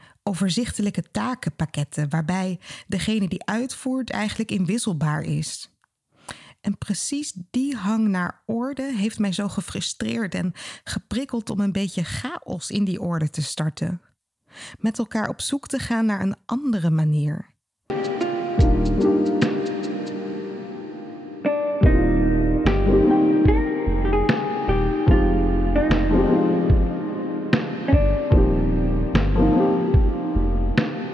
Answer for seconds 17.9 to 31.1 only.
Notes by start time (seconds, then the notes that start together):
Already playing: G4
18.04 shaker
18.21 F4, shaker
18.57 D#1 G3 A#3 D4, kick, closed hi-hat, shaker
18.63 D#4 F4
18.85 shaker
18.97 G3 A#3 D4, shaker
19.03 D#4 G4
19.26 shaker
19.42 finger snap, snare, closed hi-hat, shaker
19.66 shaker
19.83 shaker
20.06 shaker
21.46 D4
21.81 D#1 G3 A#3 C4, kick
21.86 D#4 E4
21.94 F4
22.65 G1 G4, finger snap, snare
22.86 G3 A#3 C4
22.92 D#4 G4
23.03 D#3 A#3 C4
23.08 D#4 G5
23.45 A#4, kick
23.87 F1
24.05 G4
24.13 G#4
24.29 finger snap, snare
24.68 D#1 G4
25.06 F1 F3 G#3 C4, kick
25.11 D#4 F4 G4
25.76 D#4
25.89 F1, finger snap, snare
26.10 F3 G#3 C4
26.16 D#4 G4
26.27 F3 G#3 C4
26.33 D#4 F4
26.70 kick
27.53 finger snap, snare
27.88 C#4
27.93 G1 D4, kick
28.30 D#1 F3 A#3 C4, kick
28.35 D#4 G4
29.14 G1, finger snap, snare
29.35 F3 A#3 C4
29.41 D#4 F4
29.52 F3 A#3 C4
29.58 D#4 G4
29.94 kick
30.35 F1
30.78 finger snap, snare